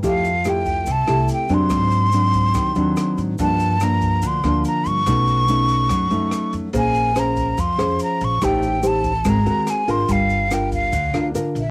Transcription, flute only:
X:1
M:4/4
L:1/8
Q:1/4=143
K:Gdor
V:1 name="Flute"
f2 g2 a2 g c'- | c'6- c' z | a2 b2 c'2 b _d'- | _d'6- d' z |
_a2 b2 c'2 b _d' | g2 a2 b2 _a c' | f2 g f3 z e |]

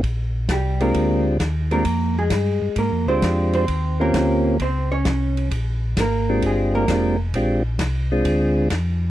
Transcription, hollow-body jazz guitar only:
X:1
M:4/4
L:1/8
Q:"Swing" 1/4=131
K:Bbmix
V:1 name="Hollow-body jazz guitar"
z2 [G,G] [B,B]2 z2 [B,B]- | [B,B] [A,A]3 [B,B] [Cc]2 [Cc]- | [Cc] [B,B]3 [Cc] [_D_d]3 | z2 [B,B]2 [A,A] [B,B]2 z |
z8 |]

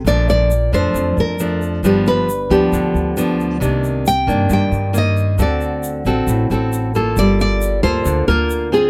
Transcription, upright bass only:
X:1
M:4/4
L:1/8
Q:1/4=135
K:Gm
V:1 name="Upright bass" clef=bass
B,,,3 F,, F,, F,,3 | G,,,3 D,, D,, D,,3 | C,,3 G,, G,, G,,3 | D,,3 A,,, A,,, A,,,3 |
G,,,3 D,, D,, D,,3 |]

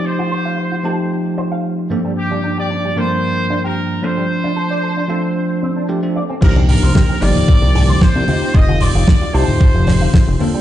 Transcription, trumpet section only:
X:1
M:4/4
L:1/16
Q:1/4=113
K:Cdor
V:1 name="Trumpet section"
c8 z8 | G3 d3 c4- c B3 c2- | c12 z4 | B2 B4 d6 c4 |
e2 d4 c8 z2 |]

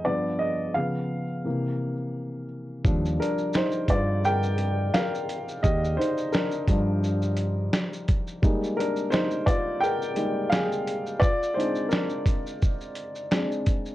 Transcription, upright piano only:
X:1
M:4/4
L:1/8
Q:"Swing 16ths" 1/4=86
K:Eb
V:1 name="Upright piano"
d e f4- f z | z [DB] [Ec] [Fd] [Bg]2 [Bf]2 | [Ge] [Ec] [DB]4 z2 | z [DB] [Ec] [Fd] [Bg]2 [Af]2 |
[Fd] [Ec] [DB]4 z2 |]
V:2 name="Upright piano" clef=bass
[G,,F,=B,] z [_D,F,_C] z [=C,=E,_B,] z3 | [F,G,D] z6 z | z3 [F,G,D] z4 | [G,A,B,E] z4 [G,A,B,E] z2 |
z [A,CD] z4 [A,CD] z |]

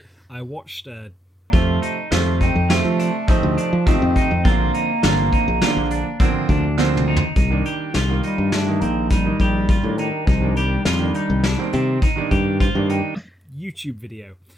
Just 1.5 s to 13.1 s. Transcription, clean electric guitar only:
X:1
M:5/4
L:1/8
Q:1/4=103
K:Cdor
V:1 name="Clean electric guitar"
F E F E F D C D C E | F E F E F D C D C E | E G F E D C E G F E | E G F E D C E G F E |]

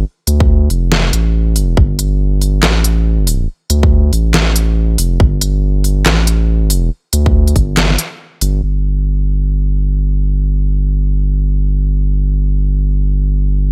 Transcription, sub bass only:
X:1
M:4/4
L:1/8
Q:"Swing 16ths" 1/4=140
K:Cdor
V:1 name="Sub bass" clef=bass
z D,,2 F,,,2 A,,,3 | G,,,4 A,,,4 | z D,,2 A,,,4 F,,, | G,,,4 A,,,4 |
z D,,2 G,,,2 z2 G,,, | G,,,8- | G,,,8- | G,,,8 |]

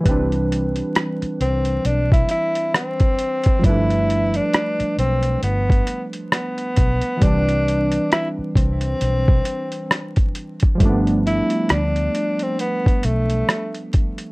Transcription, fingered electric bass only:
X:1
M:4/4
L:1/16
Q:"Swing 16ths" 1/4=67
K:C
V:1 name="Fingered electric bass" clef=bass
C,,4 z2 C,,2 B,,,2 z6 | G,,,4 z2 B,,,2 G,,,2 z4 B,,, z | C,,4 z2 C,,2 B,,,2 z6 | G,,,3 z D,,2 z4 B,,,2 z4 |]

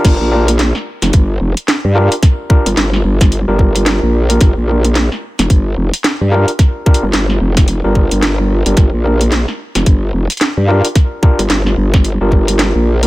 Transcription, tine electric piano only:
X:1
M:4/4
L:1/16
Q:"Swing 16ths" 1/4=110
K:Gm
V:1 name="Tine electric piano"
[DFGB]2 [DFGB] z8 z3 [DFGB] z | z2 [DFGB] z6 [DFGB]6 [DFGB]- | [DFGB] z [DFGB] z8 z3 [DFGB] z | z2 [DFGB] z6 [DFGB]6 [DFGB]- |
[DFGB] z [DFGB] z8 z3 [DFGB] z | z2 [DFGB] z6 [DFGB]6 [DFGB] |]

